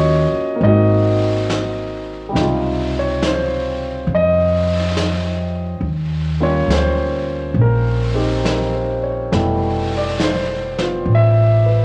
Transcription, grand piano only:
Already playing: A#3 C#4 F4 F#4 C#5 D#5
0.56 A#3 C4
0.63 D#4 F#4 D#5
2.29 C3 G3
2.36 D#4
2.40 F4
2.99 C#5
3.26 C5
4.15 D#5
6.40 G3 A#3 C#4 F4 C#5
6.72 C5
7.61 A#4
8.14 C4 D#4 G4
8.45 A#4
8.74 C5
9.03 C#5
9.32 B2 G3 A3 E4
9.97 D5
10.23 C5
10.78 B3 F4
11.15 E5
11.66 B4

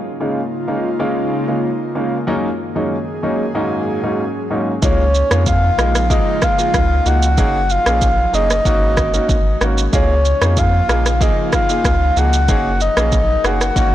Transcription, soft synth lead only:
4.84 C#5
5.48 F5
6.11 D#5
6.43 F5
7.07 F#5
7.39 F#5
7.71 F5
8.35 D#5
9.94 C#5
10.58 F5
11.22 D#5
11.54 F5
12.18 F#5
12.82 D#5
13.45 F#5

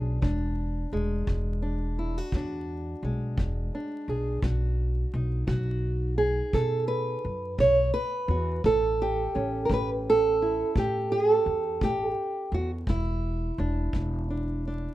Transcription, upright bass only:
Already playing: B1
0.22 E1
0.92 E1
1.27 E1
2.33 E2
3.03 B1
3.37 E1
4.08 B1
4.43 B1
5.14 B1
5.48 B1
6.53 B2
7.25 F#2
7.59 B1
8.28 E2
8.65 A1
9.36 A1
9.70 A1
10.75 A2
11.46 E2
11.81 A1
12.52 E2
12.87 E1
13.58 E1
13.93 E1

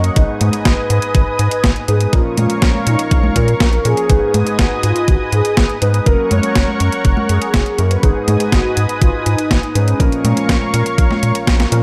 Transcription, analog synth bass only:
Already playing: F#2
0.16 G#1
0.41 G#2
0.66 G#1
0.90 G#2
1.15 G#1
1.39 G#2
1.64 G#1
1.88 G#2
2.13 A#1
2.38 A#2
2.62 A#1
2.87 A#2
3.11 A#1
3.36 A#2
3.61 A#1
3.85 A#2
4.10 G#1
4.34 G#2
4.59 G#1
4.83 G#2
5.08 G#1
5.33 G#2
5.57 G#1
5.82 G#2
6.06 F#1
6.31 F#2
6.56 F#1
6.80 F#2
7.05 F#1
7.30 F#2
7.54 F#1
7.79 F#2
8.03 G#1
8.28 G#2
8.52 G#1
8.77 G#2
9.02 G#1
9.26 G#2
9.51 G#1
9.75 G#2
10.00 A#1
10.25 A#2
10.49 A#1
10.74 A#2
10.98 A#1
11.23 A#2
11.47 A#1
11.72 A#2

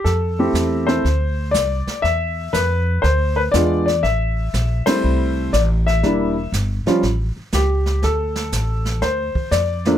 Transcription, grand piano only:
0.04 A4
0.39 A3 C4 E4 G4
0.87 A3 C4 E4 A4 C5
1.51 D5
2.02 E5
2.53 B4
3.02 C5
3.36 B4
3.52 G#3 B3 D4 F4 D5
3.86 D5
4.03 E5
4.86 G3 A3 C4 E4 C5
5.53 D5
5.87 E5
6.03 G3 A#3 D4 E4
6.87 F3 G3 C#4 F4
7.54 G4
8.04 A4
9.02 C5
9.51 D5
9.86 F3 A3 A#3 D4

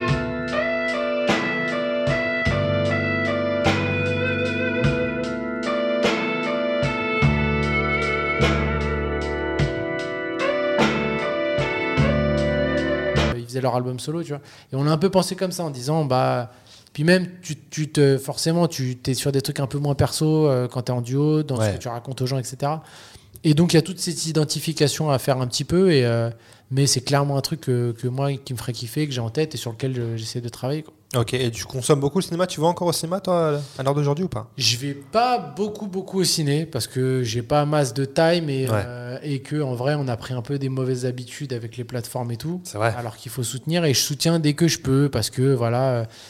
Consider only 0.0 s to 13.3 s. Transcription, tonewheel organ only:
Already playing: B3 F4 A4 E5
2.46 A3 B3 E4 F4
7.23 D4 E4 F#4 B4
11.96 C4 E4 F#4 B4

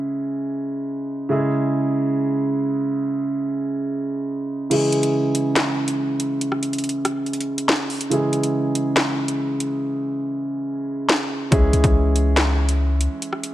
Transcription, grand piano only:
Already playing: C#3 G#3 E4 G#4
1.29 C#3 G#3 E4 G#4
4.70 C#3 E3 G#3 E4 G#4
8.10 C#3 E3 G#3 E4 G#4
11.51 E3 G#3 C#4 E4 G#4

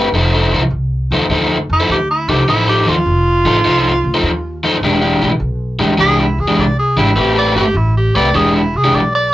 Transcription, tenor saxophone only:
1.73 E4
1.92 G4
2.11 E4
2.29 G4
2.49 E4
2.69 G4
2.89 F4
6.00 G#4
6.20 E4
6.40 G#4
6.61 D5
6.79 G#4
6.99 E4
7.19 G4
7.39 D5
7.57 G4
7.77 E4
7.97 G4
8.16 D5
8.36 G#4
8.56 E4
8.77 G#4
8.95 D5
9.15 D5

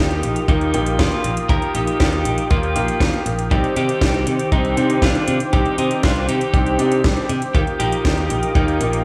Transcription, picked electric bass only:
0.00 D#2
0.24 A#1
0.48 D#2
0.74 A#1
0.99 D#2
1.24 A#1
1.49 D#2
1.75 A#1
2.00 D#2
2.25 A#1
2.51 D#2
2.75 A#1
3.00 D#2
3.26 A#1
3.51 C2
3.76 C3
4.01 C2
4.27 C3
4.52 C2
4.77 C3
5.02 C2
5.28 C3
5.53 C2
5.78 C3
6.04 C2
6.28 C3
6.54 C2
6.79 C3
7.04 C2
7.29 C3
7.55 D#2
7.80 A#1
8.05 D#2
8.30 A#1
8.55 D#2
8.81 A#1

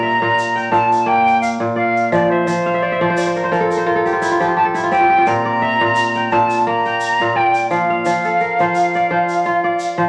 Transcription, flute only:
Already playing: A#5
0.71 A5
1.07 G5
1.41 F5
1.76 F5
2.12 D5
2.29 C5
4.56 A5
4.90 G5
5.27 A#5
6.32 A5
6.66 A#5
7.36 G5
7.69 F5

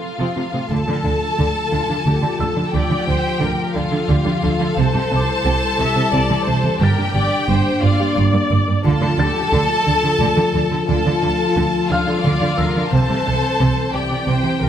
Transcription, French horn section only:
0.69 F3 F4
4.78 G3 E4
6.82 A#3 D4
8.83 F3 F4
12.90 E3 C4

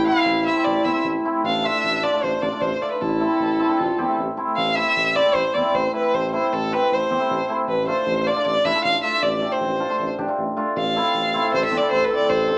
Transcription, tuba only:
0.26 A1
0.66 A1
0.84 E2
1.04 A1
1.44 A1
1.84 A1
2.23 A1
2.42 A1
2.61 A1
3.01 A1
3.39 A1
3.79 A1
3.99 E2
4.18 A1
4.57 A1
4.96 A1
5.34 A1
5.55 E2
5.74 A1
6.13 A1
6.52 A1
6.91 A1
7.10 E2
7.30 A1
7.67 A1
8.06 A1
8.45 A1
8.64 A1
8.84 A1
9.22 A1
9.60 A1
9.99 A1
10.18 A1
10.38 A1
10.76 A1
11.14 A1
11.53 A1
11.71 E2
11.91 A1
12.29 A1

